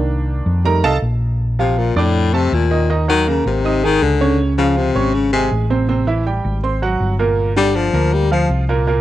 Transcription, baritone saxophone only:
1.60 C3
1.78 A#2
1.97 A2
2.34 C3
2.54 A#2
3.09 D#3
3.29 C#3
3.47 C3
3.84 D#3
4.02 D3
4.58 C#3
4.77 C3
5.14 C#3
5.33 C3
7.57 G3
7.76 F3
8.13 G3
8.32 F3

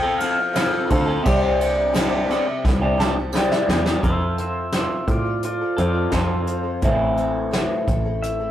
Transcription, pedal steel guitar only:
Already playing: G5
0.18 F5
0.90 C5
4.04 C5 E5
4.40 C5 E5
4.75 C5 E5
5.10 F4 D5
5.45 F4 D5
5.80 F4 D5
6.15 C5
8.22 E5

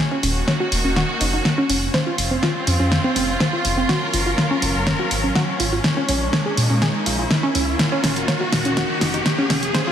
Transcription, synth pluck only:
0.11 C#4
0.23 C#4
0.48 C#5
0.60 F#4
0.85 C#4
0.96 F#4
1.21 D#4
1.33 D#4
1.58 C#4
1.70 C#4
1.94 C5
2.07 F4
2.31 C4
2.43 F4
2.67 C#4
2.80 C#4
3.04 C4
3.16 C4
3.40 C5
3.53 F4
3.77 C4
3.89 F#4
4.14 F4
4.26 F4
4.51 C#4
4.62 C#4
4.87 C#5
4.99 F#4
5.24 C#4
5.36 F#4
5.60 F4
5.72 F4
5.97 C#4
6.09 C#4
6.33 C#5
6.46 G#4
6.70 C#4
6.82 G#4
7.06 F4
7.19 F4
7.43 C#4
7.55 C#4
7.92 C#4
8.04 C#4
8.28 C#5
8.41 F#4
8.65 C#4
8.77 F#4
9.01 D#4
9.14 D#4
9.38 C#4
9.50 C#4
9.74 C5
9.87 F4

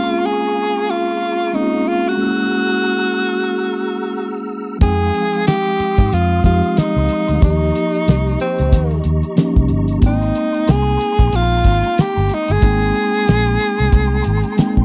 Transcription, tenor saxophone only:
Already playing: F4
0.26 G#4
0.90 F4
1.55 D#4
1.88 F4
2.08 F#4
4.82 G#4
5.47 G4
6.14 F4
6.45 F4
6.78 D#4
7.44 D#4
8.41 C4
10.06 D#4
10.71 G#4
11.36 F4
12.01 G4
12.34 D#4
12.52 G#4

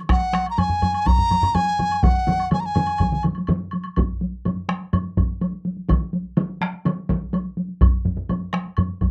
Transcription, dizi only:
0.11 F#5
0.50 A#5
0.59 G#5
1.07 A#5
1.55 G#5
2.03 F#5
2.53 G#5
2.60 A#5
2.66 G#5

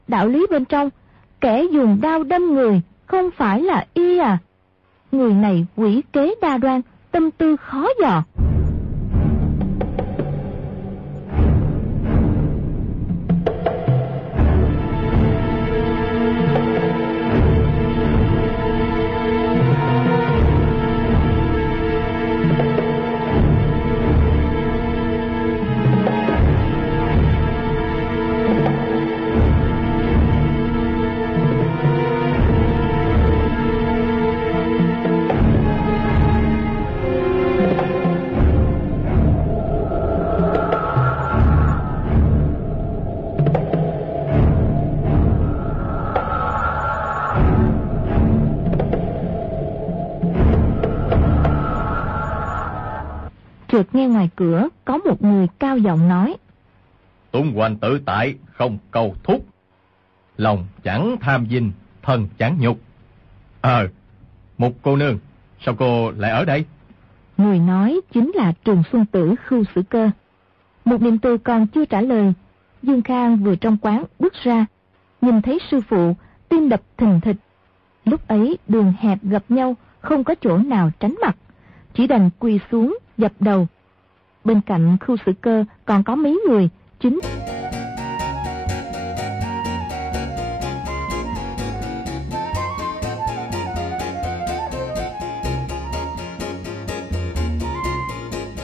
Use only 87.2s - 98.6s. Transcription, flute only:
87.38 F5
87.62 F#5
87.73 F#5
87.97 A#5
88.34 G#5
88.46 F#5
88.82 F5
89.19 F#5
89.43 A#5
89.80 G#5
89.91 F#5
90.28 F5
90.63 G#5
90.87 C6
91.24 A#5
91.35 G#5
91.73 F#5
92.31 A5
92.44 A#5
92.56 C6
92.69 C#6
92.80 C6
92.93 D#5
93.04 F#5
93.17 A5
93.28 G#5
93.36 F#5
93.45 G#5
93.53 A#5
93.66 F#5
93.76 F5
93.89 F#5
94.00 G#5
94.13 F5
94.24 F#5
94.38 F5
94.50 F#5
94.58 A5
94.66 C#5
94.73 C5
94.87 D#5
94.99 F#5
95.11 G#5
95.70 G#5
95.82 A#5
97.62 A#5
97.74 C6

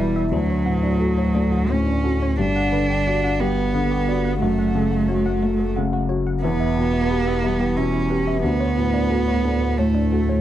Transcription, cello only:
Already playing: G3
0.34 F#3
1.71 C#4
2.40 D4
3.40 B3
4.41 A3
6.43 B3
7.77 C#4
8.43 B3
9.78 A3

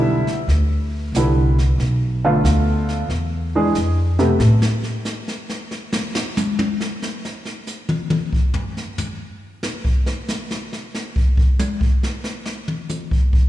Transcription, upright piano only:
Already playing: D3 G3 B3 E4 E5
1.16 D3 G3 B3 E4
2.25 D3 A3 B3 F4
3.55 E3 G#3 D4 G#4
4.19 C3 A3 B3 G4

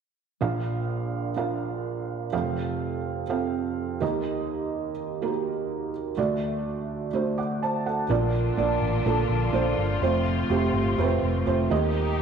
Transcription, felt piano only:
0.41 A#1 A#2 D4 F4 A#4 F5
1.37 D4 F4 A#4 F5
2.32 F1 F2 C4 F4 A4 F5
3.29 C4 F4 A4 F5
4.00 D#2 D#3 A#3 D#4 G4 D#5
5.22 A#3 D#4 F#4 A#4
5.28 G4
6.17 D2 D3 A3 D4 F#4 D5
7.13 A3 D4 F#4 C5
7.38 F#5 D6
7.63 C5 A5
7.86 A4 F#5
8.09 A#2 A#3 D4 F4 D5
8.57 A#3 D4 F4 D5
9.06 A#3 D4 F4 A4
9.53 A#3 D4 F4 C5
10.02 A3 C4 F4 C5
10.50 A3 C4 F4 G4
10.98 A3 C4 F4 B4
11.05 C5
11.46 A3 C4 F4 C5
11.70 D#3 A#3 D#4 G4 D#5

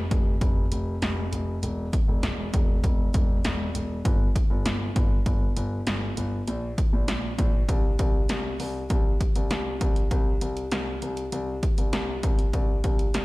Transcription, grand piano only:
0.11 F1
0.41 F1
0.72 F1
1.02 F1
1.32 F1
1.63 E1
2.08 E1
2.23 E1
2.54 E1
2.84 E1
3.14 E1
3.45 E1
3.75 E1
4.05 G1
4.50 G1
4.65 G1
4.96 G1
5.26 G1
5.56 G1
5.87 G1
6.17 G1
6.48 A#1
6.93 A#1
7.08 A#1
7.38 A#1
7.69 C2
7.99 C2
8.29 C2
8.60 C2
8.90 C2
9.36 C2
9.51 C2
9.81 C2
10.11 C2
10.41 C2
10.72 C2
11.02 C2
11.32 C2
11.78 C2
11.93 C2
12.23 C2
12.53 C2
12.84 C2
13.14 C2

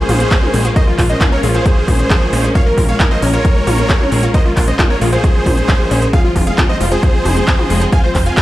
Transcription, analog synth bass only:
0.09 A#1
0.54 A#1
0.98 A#1
1.43 A#1
1.88 A#1
2.33 A#1
2.78 A#1
3.22 A#1
3.67 A#1
4.12 A#1
4.57 A#1
5.01 A#1
5.46 A#1
5.91 A#1
6.36 F1
6.80 F1
7.25 F1
7.70 F1
8.15 F1

